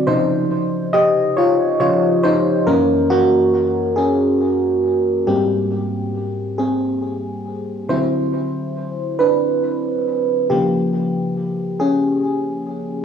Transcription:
<<
  \new Staff \with { instrumentName = "FM electric piano" } { \time 6/8 \key aes \major \tempo 4. = 46 <ees' c''>4 <g' ees''>8 <f' des''>8 <f' des''>8 <ees' c''>8 | <des' bes'>8 <bes ges'>4 <des' aes'>4 r8 | <bes g'>4. <c' aes'>4. | <e' c''>4. <d' b'>4 r8 |
<bes g'>4. <des' aes'>4. | }
  \new Staff \with { instrumentName = "FM electric piano" } { \clef bass \time 6/8 \key aes \major <c des f>2 <des f c''>8 r8 | <ges, fes bes>2. | <aes, g c'>8 r2 r8 | <d fis c'>4. r4. |
<des f bes>2. | }
>>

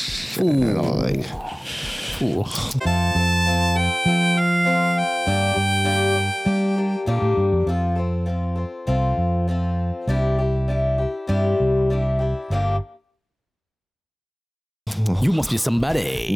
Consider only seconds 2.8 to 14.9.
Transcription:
<<
  \new Staff \with { instrumentName = "Harmonica" } { \time 4/4 \key g \dorian \tempo 4 = 99 a''4. g''4 f''4 g''8~ | g''2. r4 | r1 | r1 |
r1 | }
  \new Staff \with { instrumentName = "Steel-string acoustic guitar" } { \time 4/4 \key g \dorian <f c' f' a'>8 <c' f' a'>8 <f c' f' a'>8 <c' f' a'>8 <f c' f' a'>8 <c' f' a'>8 <f c' f' a'>4 | <g, d g bes d' g'>8 <g bes d' g'>8 <g, d g bes d' g'>8 <g bes d' g'>8 <g bes d' g'>8 <g bes d' g'>8 <g, d g bes d' g'>4 | <f c' f' a'>8 <c' f' a'>8 <f c' f' a'>8 <c' f' a'>8 <f c' f' a'>4 <f c' f' a'>4 | <c g d' e' g'>8 <d' e' g'>8 <g d' e' g'>8 <d' e' g'>8 <c g d' e' g'>4 <g d' e' g'>8 <d' e' g'>8 |
<g, d f bes d' g'>8 r2. r8 | }
  \new Staff \with { instrumentName = "Fingered electric bass" } { \clef bass \time 4/4 \key g \dorian f,8 f,4. f2 | g,8 g,4. g4 bes,16 a,16 g,16 f,16 | f,2 c,8 f,4. | c,2 g,8 c,4. |
g,,8 r2. r8 | }
>>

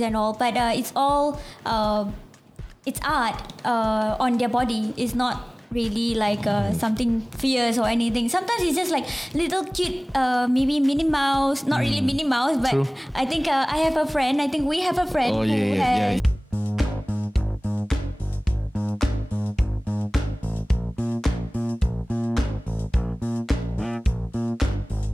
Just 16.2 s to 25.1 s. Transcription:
<<
  \new Staff \with { instrumentName = "Fingered electric bass" } { \clef bass \time 4/4 \key aes \lydian \tempo 4 = 107 aes,,8 aes,8 aes,,8 aes,8 aes,,8 aes,8 ges,,8 g,,8 | aes,,8 aes,8 aes,,8 aes,8 aes,,8 aes,8 aes,,8 a,,8 | bes,,8 bes,8 bes,,8 bes,8 bes,,8 bes,8 aes,,8 a,,8 | bes,,8 bes,8 bes,,8 bes,8 bes,,8 bes,8 g,,8 aes,,8 | }
  \new DrumStaff \with { instrumentName = "Drums" } \drummode { \time 4/4 <hh bd>8 hho16 hh16 <hc hh bd sn>8 hho16 hh16 <hh bd>8 hho16 hh16 <hc hh bd sn>8 hho16 hh16 | <hh bd>8 hho16 hh16 <hc hh bd sn>8 hho16 hh16 <hh bd>8 hho16 hh16 <hc hh bd sn>8 hho16 hh16 | <hh bd>8 hho16 hh16 <hc hh bd sn>8 hho16 hh16 <hh bd>8 hho16 hh16 <hc hh bd sn>8 hho16 hh16 | <hh bd>8 hho16 hh16 <hc hh bd sn>8 hho16 hh16 <hh bd>8 hho16 hh16 <hc hh bd sn>8 hho16 hh16 | }
>>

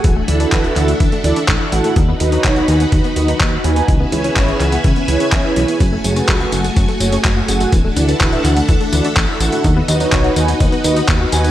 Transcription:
<<
  \new Staff \with { instrumentName = "String machine" } { \time 4/4 \key d \lydian \tempo 4 = 125 <d' a' e'' fis''>1 | <dis' fis' b'>1 | <cis' b' e'' gis''>1 | <a fis'>1 |
<d' a' e'' fis''>1 | <dis' fis' b'>1 | }
  \new Staff \with { instrumentName = "Analog polysynth" } { \time 4/4 \key d \lydian r8 <e' fis' a' d''>16 <e' fis' a' b'>8. <e' fis' a' fis''>16 r8. <e' fis' a' d''>16 r8. <e' fis' a' fis''>8 | r8 <dis' fis' b' dis''>16 <dis' fis' b' cis''>8. <dis' fis' b' gis''>16 r8. <dis' fis' b' dis''>16 r8. <dis' fis' b' gis''>8 | r8 <e' gis' b' cis''>16 <e' gis' b' cis''>8. <e' gis' b' fis''>16 r8. <e' gis' b' cis''>4 <e' gis' cis''>8 | r8 <fis' gis' a' cis''>16 <fis' gis' a' b'>8. <fis' gis' a' fis''>16 r8. <fis' gis' a' cis''>16 r8. <fis' gis' a' fis''>8 |
r8 <e' fis' a' d''>16 <e' fis' a' b'>8. <e' fis' a' fis''>16 r8. <e' fis' a' d''>16 r8. <e' fis' a' fis''>8 | r8 <dis' fis' b' dis''>16 <dis' fis' b' cis''>8. <dis' fis' b' gis''>16 r8. <dis' fis' b' dis''>16 r8. <dis' fis' b' gis''>8 | }
  \new Staff \with { instrumentName = "Synth arpeggio sound" } { \clef bass \time 4/4 \key d \lydian e16 a16 e16 d'16 e16 e'16 e16 a16 e16 a16 e16 d'16 e16 e'16 e16 a16 | dis16 b16 dis16 dis'16 dis16 fis'16 dis16 b16 dis16 b16 dis16 dis'16 dis16 fis'16 dis16 b16 | e16 b16 e16 cis'16 e16 e'16 e16 b16 e16 b16 e16 cis'16 e16 e'16 e16 b16 | fis16 a16 fis16 cis'16 fis16 fis'16 fis16 a16 fis16 a16 fis16 cis'16 fis16 fis'16 fis16 a16 |
e16 a16 e16 d'16 e16 e'16 e16 a16 e16 a16 e16 d'16 e16 e'16 e16 a16 | dis16 b16 dis16 dis'16 dis16 fis'16 dis16 b16 dis16 b16 dis16 dis'16 dis16 fis'16 dis16 b16 | }
  \new Staff \with { instrumentName = "Analog synth bass" } { \clef bass \time 4/4 \key d \lydian d,,8 d,8 d,,8 d,8 d,8 d,8 a,,8 a,,8 | dis,8 dis,8 b,,8 dis,8 dis,8 dis,8 dis,8 dis,8 | cis,8 cis,8 gis,,8 cis,8 cis,8 cis,8 b,,8 b,,8 | fis,,8 fis,,8 cis,8 fis,,8 fis,,8 fis,,8 fis,,8 fis,,8 |
d,,8 d,8 d,,8 d,8 d,8 d,8 a,,8 a,,8 | dis,8 dis,8 b,,8 dis,8 dis,8 dis,8 dis,8 dis,8 | }
  \new DrumStaff \with { instrumentName = "Drums" } \drummode { \time 4/4 <hh bd>8 hh16 hh16 <hc hh bd>16 hh16 <hc hh>16 hh16 <hh bd>16 hh16 hh16 hh16 <hc hh bd>8 hh16 hh16 | <hh bd>8 hh16 hh16 <hc hh bd>16 hh16 hh16 hh16 <hh bd>16 hh16 hh16 hh16 <hc hh bd>8 hh16 hh16 | <hh bd>8 hh16 hh16 <hc hh bd>16 hh16 <hc hh>16 hh16 <hh bd>16 hh16 hh16 hh16 <hc hh bd>8 hh16 hh16 | <hh bd tamb>8 <hh tamb>16 <hh tamb>16 <hc hh bd tamb>16 hh16 <hh tamb>16 <hh tamb>16 <hh bd tamb>16 hh16 <hh tamb>16 <hh tamb>16 <hc hh bd tamb>8 <hh tamb>16 <hh tamb>16 |
<hh bd tamb>8 <hh tamb>16 <hh tamb>16 <hc hh bd tamb>16 hh16 <hc hh tamb>16 <hh tamb>16 <hh bd tamb>16 hh16 <hh tamb>16 <hh tamb>16 <hc hh bd tamb>8 <hh tamb>16 <hh tamb>16 | <hh bd tamb>8 <hh tamb>16 <hh tamb>16 <hc hh bd tamb>16 hh16 <hh tamb>16 <hh tamb>16 <hh bd tamb>16 hh16 <hh tamb>16 <hh tamb>16 <hc hh bd tamb>8 <hh tamb>16 <hh tamb>16 | }
>>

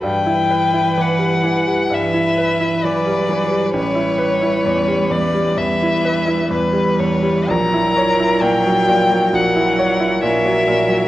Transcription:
<<
  \new Staff \with { instrumentName = "Violin" } { \time 4/4 \key e \dorian \tempo 4 = 65 g''4 fis''4 e''4 d''4 | cis''4. d''8 e''4 b'8 cis''8 | ais''4 g''4 fis''4 e''4 | }
  \new Staff \with { instrumentName = "Violin" } { \time 4/4 \key e \dorian b'2 b'2 | b'2 b'4 b'4 | ais'2 ais'4 ais'4 | }
  \new Staff \with { instrumentName = "Grand piano" } { \clef bass \time 4/4 \key e \dorian g,16 e'16 b'16 e'16 e16 g16 e16 g16 g,16 e'16 b'16 e'16 e16 g16 e16 g16 | a,,16 e'16 b'16 e'16 e,16 g16 e,16 g16 e,16 e'16 b'16 e'16 e,16 g16 e,16 g16 | ais,,16 e'16 cis''16 e'16 ais,16 fis16 ais,16 fis16 ais,,16 e'16 cis''16 e'16 ais,16 fis16 ais,16 fis16 | }
  \new Staff \with { instrumentName = "Cello" } { \clef bass \time 4/4 \key e \dorian e2 e4 fis4 | g2 g4 g4 | fis2 fis4 fis4 | }
>>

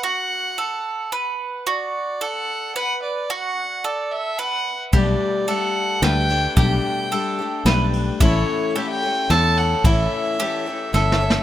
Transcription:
<<
  \new Staff \with { instrumentName = "Fiddle" } { \time 3/4 \key fis \phrygian \tempo 4 = 110 fis''2 r4 | d''4 fis''4 fis''8 d''8 | fis''4 d''8 e''8 fis''8. r16 | d''4 fis''4 g''4 |
g''2 r4 | cis''4 e''16 g''8. a''8 fis''8 | e''2 e''4 | }
  \new Staff \with { instrumentName = "Mandolin" } { \time 3/4 \key fis \phrygian fis'4 a'4 b'4 | fis'4 a'4 b'4 | fis'4 a'4 b'4 | g'4 a'4 b'4 |
g'4 a'4 b'4 | e'4 g'4 a'4 | e'4 g'4 a'4 | }
  \new Staff \with { instrumentName = "Twelve-string acoustic guitar" } { \time 3/4 \key fis \phrygian r2. | r2. | r2. | <b, g a d' g'>4 <g a d' g'>4 <g a d' g'>8 <a d' g'>8 |
<b, g a d' g'>4 <g a d' g'>8 <a d' g'>8 <g a d' g'>4 | <a, e a cis' a'>4 <e a cis' a'>8 <a cis' a'>8 <e a cis' a'>4 | <a, e a cis' a'>4 <e a cis' a'>8 <a cis' a'>8 <e a cis' a'>8 <a cis' a'>8 | }
  \new Staff \with { instrumentName = "Fingered electric bass" } { \clef bass \time 3/4 \key fis \phrygian r2. | r2. | r2. | b,,8 r4. d,4 |
b,,8 r4. b,,4 | a,,8 r4. e,4 | a,,8 r4. g,,4 | }
  \new DrumStaff \with { instrumentName = "Drums" } \drummode { \time 3/4 r4 r4 r4 | r4 r4 r4 | r4 r4 r4 | <bd cymr>4 cymr4 <cymr sn>8 cymr8 |
<bd cymr>4 cymr4 <cymr sn>8 cymr8 | <bd cymr>4 cymr4 <cymr sn>8 cymr8 | <bd cymr>4 cymr4 \tuplet 3/2 { sn8 sn8 sn8 } | }
>>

